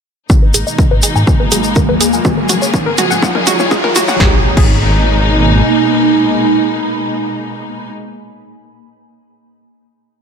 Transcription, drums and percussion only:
0, 0, Header, 1, 2, 480
1, 0, Start_track
1, 0, Key_signature, 5, "minor"
1, 0, Tempo, 487805
1, 294, Time_signature, 4, 2, 24, 8
1, 10053, End_track
2, 0, Start_track
2, 0, Title_t, "Drums"
2, 293, Note_on_c, 9, 36, 113
2, 294, Note_on_c, 9, 47, 46
2, 295, Note_on_c, 9, 82, 34
2, 391, Note_off_c, 9, 36, 0
2, 393, Note_off_c, 9, 47, 0
2, 394, Note_off_c, 9, 82, 0
2, 533, Note_on_c, 9, 82, 84
2, 534, Note_on_c, 9, 46, 99
2, 631, Note_off_c, 9, 82, 0
2, 633, Note_off_c, 9, 46, 0
2, 661, Note_on_c, 9, 82, 50
2, 760, Note_off_c, 9, 82, 0
2, 773, Note_on_c, 9, 36, 110
2, 774, Note_on_c, 9, 47, 47
2, 778, Note_on_c, 9, 82, 36
2, 871, Note_off_c, 9, 36, 0
2, 872, Note_off_c, 9, 47, 0
2, 877, Note_off_c, 9, 82, 0
2, 1008, Note_on_c, 9, 82, 86
2, 1014, Note_on_c, 9, 46, 92
2, 1106, Note_off_c, 9, 82, 0
2, 1112, Note_off_c, 9, 46, 0
2, 1141, Note_on_c, 9, 82, 46
2, 1239, Note_off_c, 9, 82, 0
2, 1252, Note_on_c, 9, 36, 108
2, 1254, Note_on_c, 9, 47, 57
2, 1256, Note_on_c, 9, 82, 36
2, 1351, Note_off_c, 9, 36, 0
2, 1352, Note_off_c, 9, 47, 0
2, 1355, Note_off_c, 9, 82, 0
2, 1491, Note_on_c, 9, 82, 92
2, 1493, Note_on_c, 9, 46, 105
2, 1590, Note_off_c, 9, 82, 0
2, 1592, Note_off_c, 9, 46, 0
2, 1609, Note_on_c, 9, 82, 50
2, 1708, Note_off_c, 9, 82, 0
2, 1725, Note_on_c, 9, 82, 34
2, 1732, Note_on_c, 9, 36, 116
2, 1733, Note_on_c, 9, 47, 61
2, 1824, Note_off_c, 9, 82, 0
2, 1831, Note_off_c, 9, 36, 0
2, 1832, Note_off_c, 9, 47, 0
2, 1974, Note_on_c, 9, 46, 98
2, 1979, Note_on_c, 9, 82, 85
2, 2072, Note_off_c, 9, 46, 0
2, 2077, Note_off_c, 9, 82, 0
2, 2096, Note_on_c, 9, 82, 46
2, 2194, Note_off_c, 9, 82, 0
2, 2212, Note_on_c, 9, 82, 35
2, 2213, Note_on_c, 9, 36, 120
2, 2214, Note_on_c, 9, 47, 73
2, 2311, Note_off_c, 9, 36, 0
2, 2311, Note_off_c, 9, 82, 0
2, 2312, Note_off_c, 9, 47, 0
2, 2450, Note_on_c, 9, 82, 84
2, 2454, Note_on_c, 9, 46, 104
2, 2454, Note_on_c, 9, 47, 75
2, 2549, Note_off_c, 9, 82, 0
2, 2553, Note_off_c, 9, 46, 0
2, 2553, Note_off_c, 9, 47, 0
2, 2581, Note_on_c, 9, 82, 55
2, 2679, Note_off_c, 9, 82, 0
2, 2693, Note_on_c, 9, 36, 126
2, 2695, Note_on_c, 9, 47, 80
2, 2697, Note_on_c, 9, 82, 44
2, 2791, Note_off_c, 9, 36, 0
2, 2793, Note_off_c, 9, 47, 0
2, 2795, Note_off_c, 9, 82, 0
2, 2930, Note_on_c, 9, 82, 85
2, 2934, Note_on_c, 9, 46, 104
2, 2934, Note_on_c, 9, 47, 80
2, 3028, Note_off_c, 9, 82, 0
2, 3033, Note_off_c, 9, 46, 0
2, 3033, Note_off_c, 9, 47, 0
2, 3060, Note_on_c, 9, 82, 59
2, 3158, Note_off_c, 9, 82, 0
2, 3173, Note_on_c, 9, 36, 122
2, 3174, Note_on_c, 9, 47, 90
2, 3181, Note_on_c, 9, 82, 41
2, 3272, Note_off_c, 9, 36, 0
2, 3272, Note_off_c, 9, 47, 0
2, 3279, Note_off_c, 9, 82, 0
2, 3298, Note_on_c, 9, 47, 82
2, 3396, Note_off_c, 9, 47, 0
2, 3412, Note_on_c, 9, 82, 93
2, 3414, Note_on_c, 9, 46, 111
2, 3414, Note_on_c, 9, 47, 99
2, 3511, Note_off_c, 9, 82, 0
2, 3512, Note_off_c, 9, 46, 0
2, 3512, Note_off_c, 9, 47, 0
2, 3534, Note_on_c, 9, 82, 53
2, 3538, Note_on_c, 9, 47, 81
2, 3632, Note_off_c, 9, 82, 0
2, 3637, Note_off_c, 9, 47, 0
2, 3653, Note_on_c, 9, 36, 123
2, 3654, Note_on_c, 9, 47, 101
2, 3654, Note_on_c, 9, 82, 38
2, 3752, Note_off_c, 9, 36, 0
2, 3752, Note_off_c, 9, 82, 0
2, 3753, Note_off_c, 9, 47, 0
2, 3778, Note_on_c, 9, 47, 87
2, 3876, Note_off_c, 9, 47, 0
2, 3893, Note_on_c, 9, 82, 96
2, 3894, Note_on_c, 9, 46, 108
2, 3894, Note_on_c, 9, 47, 107
2, 3991, Note_off_c, 9, 82, 0
2, 3992, Note_off_c, 9, 46, 0
2, 3992, Note_off_c, 9, 47, 0
2, 4016, Note_on_c, 9, 82, 56
2, 4017, Note_on_c, 9, 47, 100
2, 4114, Note_off_c, 9, 82, 0
2, 4116, Note_off_c, 9, 47, 0
2, 4134, Note_on_c, 9, 36, 115
2, 4135, Note_on_c, 9, 38, 92
2, 4232, Note_off_c, 9, 36, 0
2, 4233, Note_off_c, 9, 38, 0
2, 4497, Note_on_c, 9, 36, 114
2, 4498, Note_on_c, 9, 49, 82
2, 4596, Note_off_c, 9, 36, 0
2, 4596, Note_off_c, 9, 49, 0
2, 10053, End_track
0, 0, End_of_file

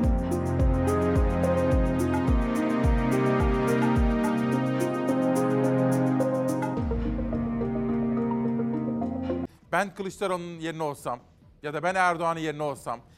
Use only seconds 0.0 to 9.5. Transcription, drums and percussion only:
0, 0, Header, 1, 2, 480
1, 0, Start_track
1, 0, Key_signature, -3, "minor"
1, 0, Tempo, 560748
1, 32, Time_signature, 4, 2, 24, 8
1, 8093, End_track
2, 0, Start_track
2, 0, Title_t, "Drums"
2, 31, Note_on_c, 9, 36, 95
2, 32, Note_on_c, 9, 82, 35
2, 117, Note_off_c, 9, 36, 0
2, 118, Note_off_c, 9, 82, 0
2, 155, Note_on_c, 9, 82, 19
2, 240, Note_off_c, 9, 82, 0
2, 272, Note_on_c, 9, 82, 68
2, 357, Note_off_c, 9, 82, 0
2, 392, Note_on_c, 9, 82, 27
2, 478, Note_off_c, 9, 82, 0
2, 511, Note_on_c, 9, 36, 95
2, 513, Note_on_c, 9, 82, 36
2, 596, Note_off_c, 9, 36, 0
2, 599, Note_off_c, 9, 82, 0
2, 632, Note_on_c, 9, 82, 18
2, 717, Note_off_c, 9, 82, 0
2, 752, Note_on_c, 9, 82, 64
2, 838, Note_off_c, 9, 82, 0
2, 870, Note_on_c, 9, 82, 26
2, 956, Note_off_c, 9, 82, 0
2, 990, Note_on_c, 9, 36, 91
2, 990, Note_on_c, 9, 82, 38
2, 1076, Note_off_c, 9, 36, 0
2, 1076, Note_off_c, 9, 82, 0
2, 1111, Note_on_c, 9, 82, 20
2, 1197, Note_off_c, 9, 82, 0
2, 1228, Note_on_c, 9, 82, 63
2, 1314, Note_off_c, 9, 82, 0
2, 1347, Note_on_c, 9, 82, 30
2, 1432, Note_off_c, 9, 82, 0
2, 1468, Note_on_c, 9, 82, 39
2, 1470, Note_on_c, 9, 36, 88
2, 1554, Note_off_c, 9, 82, 0
2, 1556, Note_off_c, 9, 36, 0
2, 1587, Note_on_c, 9, 82, 19
2, 1673, Note_off_c, 9, 82, 0
2, 1707, Note_on_c, 9, 82, 68
2, 1793, Note_off_c, 9, 82, 0
2, 1829, Note_on_c, 9, 77, 57
2, 1829, Note_on_c, 9, 82, 30
2, 1915, Note_off_c, 9, 77, 0
2, 1915, Note_off_c, 9, 82, 0
2, 1946, Note_on_c, 9, 82, 38
2, 1951, Note_on_c, 9, 36, 86
2, 2032, Note_off_c, 9, 82, 0
2, 2036, Note_off_c, 9, 36, 0
2, 2067, Note_on_c, 9, 82, 18
2, 2152, Note_off_c, 9, 82, 0
2, 2186, Note_on_c, 9, 82, 64
2, 2272, Note_off_c, 9, 82, 0
2, 2308, Note_on_c, 9, 82, 28
2, 2393, Note_off_c, 9, 82, 0
2, 2429, Note_on_c, 9, 82, 35
2, 2431, Note_on_c, 9, 36, 95
2, 2515, Note_off_c, 9, 82, 0
2, 2517, Note_off_c, 9, 36, 0
2, 2549, Note_on_c, 9, 82, 18
2, 2635, Note_off_c, 9, 82, 0
2, 2668, Note_on_c, 9, 82, 63
2, 2754, Note_off_c, 9, 82, 0
2, 2790, Note_on_c, 9, 82, 27
2, 2875, Note_off_c, 9, 82, 0
2, 2910, Note_on_c, 9, 77, 56
2, 2910, Note_on_c, 9, 82, 36
2, 2911, Note_on_c, 9, 36, 90
2, 2996, Note_off_c, 9, 36, 0
2, 2996, Note_off_c, 9, 77, 0
2, 2996, Note_off_c, 9, 82, 0
2, 3029, Note_on_c, 9, 82, 21
2, 3115, Note_off_c, 9, 82, 0
2, 3149, Note_on_c, 9, 82, 66
2, 3234, Note_off_c, 9, 82, 0
2, 3269, Note_on_c, 9, 77, 64
2, 3269, Note_on_c, 9, 82, 28
2, 3354, Note_off_c, 9, 77, 0
2, 3354, Note_off_c, 9, 82, 0
2, 3390, Note_on_c, 9, 82, 37
2, 3391, Note_on_c, 9, 36, 92
2, 3475, Note_off_c, 9, 82, 0
2, 3477, Note_off_c, 9, 36, 0
2, 3510, Note_on_c, 9, 82, 19
2, 3596, Note_off_c, 9, 82, 0
2, 3628, Note_on_c, 9, 77, 53
2, 3628, Note_on_c, 9, 82, 65
2, 3714, Note_off_c, 9, 77, 0
2, 3714, Note_off_c, 9, 82, 0
2, 3747, Note_on_c, 9, 82, 28
2, 3833, Note_off_c, 9, 82, 0
2, 3869, Note_on_c, 9, 82, 35
2, 3954, Note_off_c, 9, 82, 0
2, 3990, Note_on_c, 9, 82, 19
2, 4075, Note_off_c, 9, 82, 0
2, 4111, Note_on_c, 9, 82, 67
2, 4196, Note_off_c, 9, 82, 0
2, 4228, Note_on_c, 9, 82, 29
2, 4313, Note_off_c, 9, 82, 0
2, 4348, Note_on_c, 9, 82, 38
2, 4434, Note_off_c, 9, 82, 0
2, 4468, Note_on_c, 9, 82, 20
2, 4554, Note_off_c, 9, 82, 0
2, 4587, Note_on_c, 9, 82, 67
2, 4672, Note_off_c, 9, 82, 0
2, 4708, Note_on_c, 9, 82, 28
2, 4793, Note_off_c, 9, 82, 0
2, 4829, Note_on_c, 9, 82, 39
2, 4915, Note_off_c, 9, 82, 0
2, 4948, Note_on_c, 9, 82, 21
2, 5034, Note_off_c, 9, 82, 0
2, 5068, Note_on_c, 9, 82, 67
2, 5154, Note_off_c, 9, 82, 0
2, 5190, Note_on_c, 9, 82, 30
2, 5275, Note_off_c, 9, 82, 0
2, 5310, Note_on_c, 9, 82, 38
2, 5396, Note_off_c, 9, 82, 0
2, 5430, Note_on_c, 9, 82, 19
2, 5515, Note_off_c, 9, 82, 0
2, 5550, Note_on_c, 9, 82, 63
2, 5635, Note_off_c, 9, 82, 0
2, 5669, Note_on_c, 9, 77, 64
2, 5669, Note_on_c, 9, 82, 28
2, 5755, Note_off_c, 9, 77, 0
2, 5755, Note_off_c, 9, 82, 0
2, 8093, End_track
0, 0, End_of_file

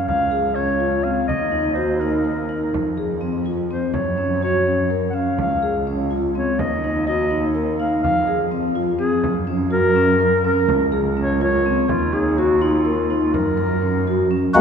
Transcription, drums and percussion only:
0, 0, Header, 1, 2, 480
1, 0, Start_track
1, 0, Tempo, 481928
1, 1282, Time_signature, 11, 3, 24, 8
1, 14544, End_track
2, 0, Start_track
2, 0, Title_t, "Frame drum"
2, 84, Note_on_c, 9, 64, 52
2, 183, Note_off_c, 9, 64, 0
2, 324, Note_on_c, 9, 64, 17
2, 423, Note_off_c, 9, 64, 0
2, 1285, Note_on_c, 9, 64, 60
2, 1385, Note_off_c, 9, 64, 0
2, 2253, Note_on_c, 9, 64, 18
2, 2352, Note_off_c, 9, 64, 0
2, 2731, Note_on_c, 9, 64, 56
2, 2830, Note_off_c, 9, 64, 0
2, 2972, Note_on_c, 9, 64, 19
2, 3071, Note_off_c, 9, 64, 0
2, 3920, Note_on_c, 9, 64, 59
2, 4020, Note_off_c, 9, 64, 0
2, 4644, Note_on_c, 9, 64, 17
2, 4744, Note_off_c, 9, 64, 0
2, 5362, Note_on_c, 9, 64, 58
2, 5461, Note_off_c, 9, 64, 0
2, 6565, Note_on_c, 9, 64, 64
2, 6665, Note_off_c, 9, 64, 0
2, 7288, Note_on_c, 9, 64, 18
2, 7387, Note_off_c, 9, 64, 0
2, 8011, Note_on_c, 9, 64, 59
2, 8111, Note_off_c, 9, 64, 0
2, 8244, Note_on_c, 9, 64, 18
2, 8344, Note_off_c, 9, 64, 0
2, 9199, Note_on_c, 9, 64, 59
2, 9299, Note_off_c, 9, 64, 0
2, 9923, Note_on_c, 9, 64, 18
2, 10023, Note_off_c, 9, 64, 0
2, 10643, Note_on_c, 9, 64, 61
2, 10743, Note_off_c, 9, 64, 0
2, 10887, Note_on_c, 9, 64, 19
2, 10986, Note_off_c, 9, 64, 0
2, 11844, Note_on_c, 9, 64, 64
2, 11944, Note_off_c, 9, 64, 0
2, 12802, Note_on_c, 9, 64, 19
2, 12902, Note_off_c, 9, 64, 0
2, 13045, Note_on_c, 9, 64, 19
2, 13144, Note_off_c, 9, 64, 0
2, 13287, Note_on_c, 9, 64, 60
2, 13386, Note_off_c, 9, 64, 0
2, 14490, Note_on_c, 9, 64, 54
2, 14544, Note_off_c, 9, 64, 0
2, 14544, End_track
0, 0, End_of_file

